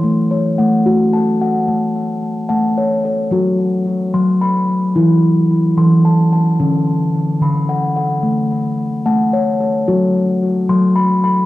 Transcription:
<<
  \new Staff \with { instrumentName = "Steel tongue drum" } { \time 6/8 \key a \major \tempo 4. = 73 << { c'''8 cis''8 fis''4 a''8 fis''8~ | fis''8 r4 a''8 cis''8 cis''8~ | cis''8 r4 c'''8 b''4~ | b''8 r4 c'''8 a''8 a''8~ |
a''8 r4 b''8 fis''8 fis''8~ | fis''8 r4 a''8 cis''8 cis''8~ | cis''8 r4 c'''8 b''8 b''8 | } \\ { a4 r8 fis'4 r8 | a4 r8 fis''4 r8 | fis'4 r2 | e'4 r2 |
cis'4 r2 | a4 r8 fis''4 r8 | fis'4 r2 | } >> }
  \new Staff \with { instrumentName = "Steel tongue drum" } { \clef bass \time 6/8 \key a \major r4 a8 a4. | r4. a4. | fis4. fis4. | e4. e4. |
d4. d4. | r4. a4. | fis4. fis4. | }
>>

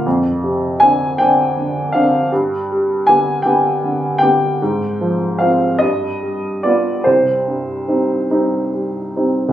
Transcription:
<<
  \new Staff \with { instrumentName = "Upright piano" } { \time 6/8 \key c \minor \tempo 4. = 51 r4 aes''8 g''4 f''8 | r4 aes''8 g''4 g''8~ | g''4 f''8 ees''4 d''8 | c''2~ c''8 r8 | }
  \new Staff \with { instrumentName = "Upright piano" } { \time 6/8 \key c \minor f,8 c8 <d c' d'>8 <d c' d'>8 d8 <d c' d'>8 | g,8 g8 <d b g'>8 <d b g'>8 d8 <d b g'>8 | aes,8 f8 <c' f'>8 g,8 g8 <b f'>8 | c,8 g,8 <g c' ees'>8 <g c' ees'>8 g8 <g c' ees'>8 | }
>>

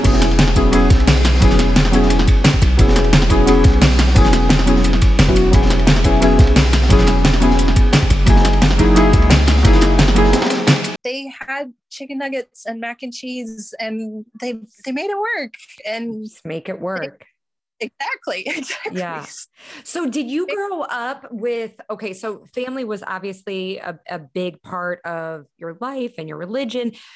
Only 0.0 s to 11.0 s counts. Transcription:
<<
  \new Staff \with { instrumentName = "Synth stab" } { \time 4/4 \key e \lydian \tempo 4 = 175 <fis b cis' e' gis'>4. <fis b cis' e' gis'>8 <fis b cis' e' gis'>2 | <fis b cis' e' gis'>4. <fis b cis' e' gis'>2~ <fis b cis' e' gis'>8 | <fis b cis' e' gis'>4. <fis b cis' e' gis'>8 <fis b cis' e' gis'>2 | <fis b cis' e' gis'>4. <fis b cis' e' gis'>4.~ <fis b cis' e' gis'>16 <fis b cis' e' fis'>8. |
<fis b cis' e' gis'>4. <fis b cis' e' gis'>8 <fis b cis' e' gis'>2 | <fis b cis' e' gis'>4. <fis b cis' e' gis'>2 r8 | <fis ais dis' e' gis'>4. <fis ais dis' e' gis'>8 <fis ais dis' e' gis'>2 | <fis ais dis' e' gis'>4. <fis ais dis' e' gis'>2~ <fis ais dis' e' gis'>8 | }
  \new Staff \with { instrumentName = "808-style bass" } { \clef bass \time 4/4 \key e \lydian e,,2~ e,,8 b,,4. | e,,2~ e,,8 r4 b,,8 | e,,2~ e,,8 b,,4. | e,,2~ e,,8 r8 e,,4 |
e,,2~ e,,8 b,,4. | e,,2~ e,,8 r4 fis,,8 | fis,,2~ fis,,8 cis,4. | fis,,2 r2 | }
  \new DrumStaff \with { instrumentName = "Drums" } \drummode { \time 4/4 <cymc hh bd cymr>16 sn16 <hh cymr sn>16 cymr16 <hh cymr sn>16 sn16 <hh bd cymr>8 <hh cymr>8 <hh bd cymr sn>16 cymr16 <hh hho sn>16 cymr16 <hh cymr sn>16 sn16 | <hh bd cymr>16 <cymr sn>16 <hh cymr sn>8 <hh cymr sn>16 sn16 <hh cymr>16 sn16 <hh cymr>16 sn16 <hh bd cymr>8 <hh cymr sn>16 <bd cymr>16 <hh cymr>8 | <hh bd cymr>16 sn16 <hh cymr sn>16 cymr16 <hh cymr sn>16 sn16 <hh bd cymr>8 <hh cymr>8 <hh bd cymr sn>16 cymr16 <hh hho sn>16 cymr16 <hh cymr sn>16 sn16 | <hh bd cymr>16 <cymr sn>16 <hh cymr sn>8 <hh cymr sn>16 sn16 <hh cymr>16 sn16 <hh cymr>16 sn16 <hh bd cymr>8 <hh cymr sn>16 <bd cymr>16 <hh cymr>8 |
<hh bd cymr>16 sn16 <hh cymr sn>16 cymr16 <hh cymr sn>16 sn16 <hh bd cymr>8 <hh cymr>8 <hh bd cymr sn>16 cymr16 <hh hho sn>16 cymr16 <hh cymr sn>16 sn16 | <hh bd cymr>16 <cymr sn>16 <hh cymr sn>8 <hh cymr sn>16 sn16 <hh cymr>16 sn16 <hh cymr>16 sn16 <hh bd cymr>8 <hh cymr sn>16 <bd cymr>16 <hh cymr>8 | <hh bd cymr>16 sn16 <hh cymr sn>16 cymr16 <hh cymr sn>16 sn16 <hh bd cymr>8 <hh cymr>8 <hh bd cymr>16 cymr16 <hh hho sn>16 cymr16 <hh cymr sn>16 sn16 | <hh bd cymr>16 <cymr sn>16 <hh cymr sn>8 <hh cymr sn>16 sn16 <hh cymr>16 sn16 <hh cymr sn>16 <cymr sn>32 <cymr sn>32 <hh cymr sn>8 <hh cymr sn>16 cymr16 <hh cymr>8 | }
>>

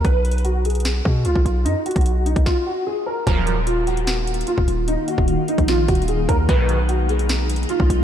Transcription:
<<
  \new Staff \with { instrumentName = "Grand piano" } { \time 4/4 \key ees \minor \tempo 4 = 149 b'4 fis'8 aes'4. f'4 | ees'8 fis'4 ees'8 f'8 fis'8 aes'8 bes'8 | bes'4 f'8 ges'4. f'4 | ees'8 ges'4 ees'8 f'8 ges'8 aes'8 bes'8 |
b'4 fis'8 gis'4. f'4 | }
  \new Staff \with { instrumentName = "Ambient pad" } { \time 4/4 \key ees \minor r1 | r1 | <ees bes ees' f''>1~ | <ees bes ees' f''>1 |
<gis b dis'>1 | }
  \new Staff \with { instrumentName = "Analog polysynth" } { \clef bass \time 4/4 \key ees \minor r1 | r1 | <ges, bes, f>8. r2. r16 | r1 |
<gis, b, dis>8. r2. r16 | }
  \new Staff \with { instrumentName = "808-style bass" } { \clef bass \time 4/4 \key ees \minor b,,2~ b,,8 b,8 des,16 b,,16 b,,8 | fis,16 r8 b,,4 b,,16 r2 | ees,,2. r16 ees,,16 ees,,8~ | ees,,16 r8 ees,,8 r8 bes,,8. ees,,4 ees,8 |
b,,2. r16 b,,16 b,,8 | }
  \new DrumStaff \with { instrumentName = "Drums" } \drummode { \time 4/4 \tuplet 3/2 { <hh bd>16 r16 r16 hh16 hh16 hh16 } hh8 hh32 hh32 hh32 hh32 <hh sn>8 bd8 hh16 bd16 hh8 | hh8 hh32 hh32 <hh bd>32 hh32 hh8 hh16 <hh bd>16 <bd sn>4 r4 | <hh bd>8 hh8 hh8 hh16 hh16 \tuplet 3/2 { <hh sn>16 r16 r16 hh16 hh16 hh16 } hh16 bd16 hh8 | hh8 hh16 bd16 hh8 hh16 <hh bd>16 \tuplet 3/2 { <hh sn>16 r16 r16 <hh bd>16 hh16 hh16 } hh8 <hh bd>8 |
<hh bd>8 hh8 hh8 hh16 hh16 \tuplet 3/2 { <hh sn>16 r16 r16 hh16 hh16 hh16 } hh16 bd16 hh8 | }
>>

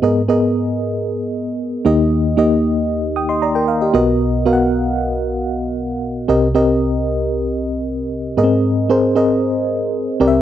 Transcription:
<<
  \new Staff \with { instrumentName = "FM electric piano" } { \time 4/4 \key aes \lydian \tempo 4 = 115 << { r1 | r2 <g'' ees'''>16 <ees'' c'''>16 <d'' bes''>16 <bes' g''>16 f''16 <g' ees''>8 r16 | r1 | r1 |
r1 | } \\ { <ces' aes' bes' ees''>8 <ces' aes' bes' ees''>4. r4. <bes ees' g' ees''>8~ | <bes ees' g' ees''>8 <bes ees' g' ees''>4. r4. <b fis' ais' dis''>8~ | <b fis' ais' dis''>8 <b fis' ais' f'' fis''>4. r2 | <c' g' bes' ees''>8 <c' g' bes' ees''>4. r2 |
<ces' c' aes' bes' ees''>8 r8 <c' aes' bes' c''>8 <c' aes' bes' ees''>4. r8 <c' g' bes' d'' e''>8 | } >> }
  \new Staff \with { instrumentName = "FM electric piano" } { \clef bass \time 4/4 \key aes \lydian aes,2.~ aes,8 <ees, ees>8~ | <ees, ees>2.~ <ees, ees>8 <b,, b,>8~ | <b,, b,>2.~ <b,, b,>8 r8 | <c, c>1 |
aes,2.~ aes,8 <c, c>8 | }
>>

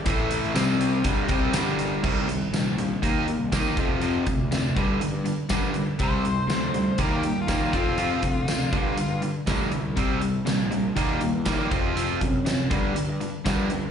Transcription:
<<
  \new Staff \with { instrumentName = "Lead electric guitar" } { \time 4/4 \key g \minor \tempo 4 = 121 r1 | r1 | r1 | c''2 bes'16 g'8 f'8. f'8~ |
f'2~ f'8 r4. | r1 | r1 | }
  \new Staff \with { instrumentName = "Tonewheel organ" } { \time 4/4 \key g \minor <e a e' a'>4 <g c' g' c''>4 <bes d' g' bes'>2 | r1 | r1 | r1 |
r1 | r1 | r1 | }
  \new Staff \with { instrumentName = "Overdriven electric guitar" } { \clef bass \time 4/4 \key g \minor <a, e a>4 <c g c'>4 <g, d g>8 <c g c'>8 <g, d g>4 | <c ees g>8 <c ees>8 <c ees>8 <c ees>8 <ees bes ees'>8 <ees bes>8 <ees bes ees'>8 <f, c f>8 | <f, c f>8 <f, c>8 <f, c>8 <g, d g>8 <g, d>8 <g, d>8 <g, d g>8 <g, d>8 | <c g c'>8 <c g>8 <c g>8 <c g>8 <ees g bes>8 <ees g>8 <ees g bes>8 <f c' f'>8 |
<f c' f'>8 <f c'>8 <f c'>8 <g, d g>8 <g, d>8 <g, d>8 <g, d g>8 <g, d>8 | <c g c'>8 <c g>8 <c g>8 <c g>8 <ees g bes>8 <ees g>8 <ees g bes>8 <f c' f'>8 | <f c' f'>8 <f c'>8 <f c'>8 <g, d g>8 <g, d>8 <g, d>8 <g, d g>8 <g, d>8 | }
  \new Staff \with { instrumentName = "Overdriven electric guitar" } { \clef bass \time 4/4 \key g \minor <a, e a>4 <c g c'>4 <g, d g>8 <c g c'>8 <g, d g>4 | <c g c'>8 <c g>8 <c g>8 <c g>8 <ees bes ees'>8 <ees bes>8 <ees bes ees'>8 <f, c f>8 | <f, c f>8 <f, c>8 <f, c>8 <g, d g>8 <g, d>8 <g, d>8 <g, d g>8 <g, d>8 | <c g c'>8 <c g>8 <c g>8 <c g>8 <ees bes ees'>8 <ees bes>8 <ees bes ees'>8 <f, c f>8 |
<f, c f>8 <f, c>8 <f, c>8 <g, d g>8 <g, d>8 <g, d>8 <g, d g>8 <g, d>8 | <c g c'>8 <c g>8 <c g>8 <c g>8 <ees bes ees'>8 <ees bes>8 <ees bes ees'>8 <f, c f>8 | <f, c f>8 <f, c>8 <f, c>8 <g, d g>8 <g, d>8 <g, d>8 <g, d g>8 <g, d>8 | }
  \new Staff \with { instrumentName = "Picked electric bass" } { \clef bass \time 4/4 \key g \minor a,,4 c,4 g,,8 c,8 g,,4 | c,4 bes,,4 ees,8. c,8 r16 f,8~ | f,8 d,4 g,8 r16 g,8 r8 g,8 r16 | c,4 d,4 ees,8. ees,8 r16 f,8~ |
f,8 d,4 g,8 r16 g,8 r16 d,8 c,8 | c,4 bes,,4 ees,8. e,8 r16 f,8~ | f,8 fis,4 g,8 r16 g,8 r8 g,8 r16 | }
  \new DrumStaff \with { instrumentName = "Drums" } \drummode { \time 4/4 <hh bd>8 hh16 sn16 <hh sn tamb>8 hh8 <hh bd>8 <hh bd>8 <hh sn tamb>8 hh8 | <cymc bd>8 hh8 <hh sn tamb>8 hh8 <hh bd>8 hh8 <hh bd sn tamb>8 <hh bd>8 | hh8 <hh bd>8 <hh sn tamb>8 <hh bd>8 hh8 hh8 <hh bd sn tamb>8 hh8 | <hh bd>8 hh8 <hh sn tamb>8 hh8 <hh bd>8 hh8 <hh bd sn tamb>8 <hh bd>8 |
hh8 <hh bd>8 <hh sn tamb>8 <hh bd>8 hh8 hh8 <hh bd sn tamb>8 hh8 | <hh bd>8 hh8 <hh sn tamb>8 hh8 <hh bd>8 hh8 <hh bd sn tamb>8 <hh bd>8 | hh8 <hh bd>8 <hh sn tamb>8 <hh bd>8 hh8 hh8 <hh bd sn tamb>8 hh8 | }
>>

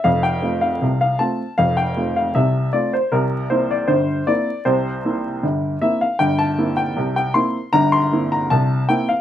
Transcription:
<<
  \new Staff \with { instrumentName = "Upright piano" } { \time 2/4 \key f \major \tempo 4 = 78 f''16 g''8 f''8 f''16 a''8 | f''16 g''8 f''16 e''8 d''16 c''16 | bes'8 c''16 d''16 c''8 d''8 | c''4 r8 e''16 f''16 |
g''16 a''8 g''8 g''16 c'''8 | bes''16 c'''8 bes''16 a''8 g''16 f''16 | }
  \new Staff \with { instrumentName = "Upright piano" } { \time 2/4 \key f \major <f,, f,>8 <a c' f'>8 <c, c>8 <a c' f'>8 | <f,, f,>8 <a c' f'>8 <c, c>8 <a c' f'>8 | <c, c>8 <bes c' e'>8 <g,, g,>8 <bes c' e'>8 | <c, c>8 <bes c' e'>8 <g,, g,>8 <bes c' e'>8 |
<g,, g,>8 <bes c' e'>8 <c, c>8 <bes c' e'>8 | <g,, g,>8 <bes c' e'>8 <c, c>8 <bes c' e'>8 | }
>>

